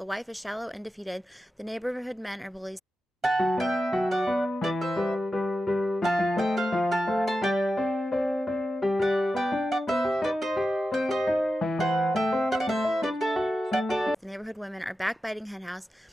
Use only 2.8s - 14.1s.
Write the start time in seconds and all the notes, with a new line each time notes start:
3.24 F#5 A5
3.39 F#3 F#4 F#5
3.57 B3 B4 D5 E5 G5
3.92 F#3 F#4 F#5
4.11 D5 F#5
4.27 B3 B4 D5
4.61 E3 E4 B4 D5 E5
4.81 C5 E5
4.96 G3 G4 B4
5.32 G3 G4 B4
5.67 G3 G4 B4
6.02 F3 F4 F5 A5
6.19 F3 F4 F5
6.36 A3 A4 C5 D#5 G5
6.57 C5 F5
6.72 F3 F4 F5
6.91 F5 A5
7.07 A3 A4 C5
7.27 A5 C6
7.42 G3 G4 D5 G5
7.77 C4 C5 D5
8.12 C4 C5 D5
8.47 C4 C5 D5
8.82 G3 G4 G5
8.99 G3 G4 D5 F#5
9.34 B3 B4 D5 G5
9.52 D4 D5
9.72 D5 F#5
9.87 B3 B4 C5 E5
10.04 G4 G5
10.22 D#4 B4 D5 D#5
10.42 C5 D#5
10.56 G4 G5
10.92 C4 C5 D#5 G5
11.09 G4 C5 D#5 G5
11.27 D#4 D#5
11.61 E3 E4
11.79 E3 E4 C5 F#5
12.15 A3 A4 E5 G5
12.32 C4 C5
12.52 C5 E5 F#5
12.60 D5 F#5
12.67 A3 A4 C5 E5
12.84 E4 E5
13.02 D4 B4 D5
13.21 A4 E5
13.36 F#4 F#5
13.71 A3 A4 D5 F#5
13.89 F#4 A4 D5 F#5
14.06 D4 D5